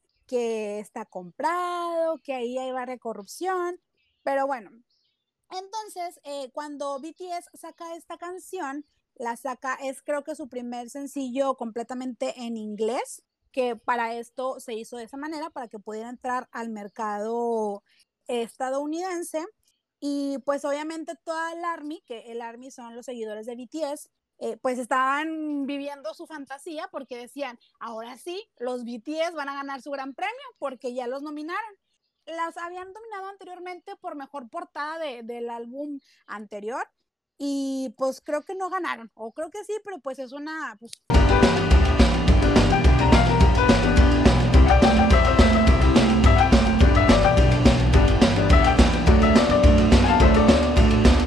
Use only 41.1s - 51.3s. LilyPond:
<<
  \new Staff \with { instrumentName = "Upright piano" } { \time 4/4 \key g \major \tempo 4 = 212 bes'8 <g' b'>2. r8 | r4. g''4 bes''8 f''8 bes'8~ | bes'8 b'2. r8 | r8 <d'' fis'' g''>8 <d'' g''>8 <d'' g''>8 <c'' e''>8 <c'' e''>8 <c'' e''>8 e''8~ |
e''4. r8 e''8 <fis'' g''>4.~ | <fis'' g''>8 e''8 d''8 <d'' g''>4 r4. | r2 e''8 <fis'' g''>4. | r8 e''8 d''8 d''4 r4 <f'' aes'' a''>8 |
<c'' e''>8 <a' d''>8 <cis'' d''>2. | }
  \new Staff \with { instrumentName = "Upright piano" } { \time 4/4 \key g \major <g b d'>4. r2 r8 | r8 <g b d'>2 <g b d'>8 r4 | r4. <g b d'>2~ <g b d'>8 | <g c' e'>1 |
r8 <g c' e'>4. r2 | <g b d'>1 | <g b d'>8 r4 <g b d'>8 r2 | <fis a d'>1 |
<fis a d'>8 r2. r8 | }
  \new Staff \with { instrumentName = "Steel-string acoustic guitar" } { \time 4/4 \key g \major <g, d g b d' g'>8 <g b d' g'>8 <g b d' g'>8 <g b d' g'>8 <g, d g b d' g'>8 <g b d' g'>8 <g b d' g'>8 <g b d' g'>8 | <g, d g b d' g'>8 <g b d' g'>8 <g b d' g'>8 <g b d' g'>8 <g, d g b d' g'>8 <g b d' g'>8 <g b d' g'>8 <g b d' g'>8 | <g, d g b d' g'>8 <g b d' g'>8 <g b d' g'>8 <g b d' g'>8 <g, d g b d' g'>8 <g b d' g'>8 <g b d' g'>8 <g b d' g'>8 | <c g c' e' g'>8 <c' e' g'>8 <g c' e' g'>8 <c' e' g'>8 <c g c' e' g'>8 <c' e' g'>8 <g c' e' g'>8 <c' e' g'>8 |
<c g c' e' g'>8 <c' e' g'>8 <g c' e' g'>8 <c' e' g'>8 <c g c' e' g'>8 <c' e' g'>8 <g c' e' g'>8 <c' e' g'>8 | <g, d g b d' g'>8 <g b d' g'>8 <g b d' g'>8 <g b d' g'>8 <g, d g b d' g'>8 <g b d' g'>8 <g b d' g'>8 <g b d' g'>8 | <g, d g b d' g'>8 <g b d' g'>8 <g b d' g'>8 <g b d' g'>8 <g, d g b d' g'>8 <g b d' g'>8 <g b d' g'>8 <g b d' g'>8 | <d a d' fis' a'>8 <d' fis' a'>8 <a d' fis' a'>8 <d' fis' a'>8 <d a d' fis' a'>8 <d' fis' a'>8 <a d' fis' a'>8 <d' fis' a'>8 |
<d a d' fis' a'>8 <d' fis' a'>8 <a d' fis' a'>8 <d' fis' a'>8 <d a d' fis' a'>8 <d' fis' a'>8 <a d' fis' a'>8 <d' fis' a'>8 | }
  \new Staff \with { instrumentName = "Clean electric guitar" } { \clef bass \time 4/4 \key g \major <g, d>4 <g, e>4 <g, d>4 <g, e>4 | <g, d>4 <g, e>4 <g, d>4 <g, e>4 | <g, d>4 <g, e>4 <g, d>4 <g, e>4 | <c g>4 <c a>4 <c g>4 <c a>4 |
<c g>4 <c a>4 <c g>4 <c a>4 | <g, d>4 <g, e>4 <g, d>4 <g, e>4 | <g, d>4 <g, e>4 <g, d>4 <g, e>4 | <d a>4 <d b>4 <d a>4 <d b>4 |
<d a>4 <d b>4 <d a>4 <d b>4 | }
  \new Staff \with { instrumentName = "Upright bass" } { \clef bass \time 4/4 \key g \major g,,4 g,,4 d,4 e,4 | g,,4 g,,8 b,,8 b,,4 b,,4 | g,,4 g,,4 d,4 b,,4 | c,4 c,8 e,8 e,4 e,4 |
c,4 c,4 g,4 fis,,4 | g,,4 g,,8 b,,8 b,,4 b,,4 | g,,4 g,,4 d,4 e,4 | d,4 d,8 fis,8 fis,4 fis,4 |
d,4 d,4 a,4 d,4 | }
  \new DrumStaff \with { instrumentName = "Drums" } \drummode { \time 4/4 <bd cymr>8 cymr8 <cymr sn>8 cymr8 <bd cymr>8 cymr8 <bd cymr sn>8 cymr8 | <bd cymr>8 cymr8 <cymr sn>8 cymr8 <bd cymr>8 cymr8 <bd cymr sn>8 <cymr sn>8 | <bd cymr>8 cymr8 <cymr sn>8 cymr8 <bd cymr>8 cymr8 <bd cymr sn>8 <cymr sn>8 | <bd cymr>8 cymr8 <cymr sn>8 cymr8 <bd cymr>8 cymr8 <bd cymr sn>8 <cymr sn>8 |
<bd cymr>8 cymr8 <cymr sn>8 cymr8 <bd cymr>8 cymr8 <bd cymr sn>8 cymr8 | <bd cymr>8 cymr8 <cymr sn>8 cymr8 <bd cymr>8 cymr8 <bd cymr sn>8 cymr8 | <bd cymr>8 cymr8 <cymr sn>8 cymr8 <bd cymr>8 cymr8 <bd cymr sn>8 <cymr sn>8 | <bd cymr>8 cymr8 <cymr sn>8 cymr8 <bd cymr>8 cymr8 <bd cymr sn>8 <cymr sn>8 |
<bd cymr>8 cymr8 <cymr sn>8 cymr8 <bd cymr>8 cymr8 <bd cymr sn>8 cymr8 | }
>>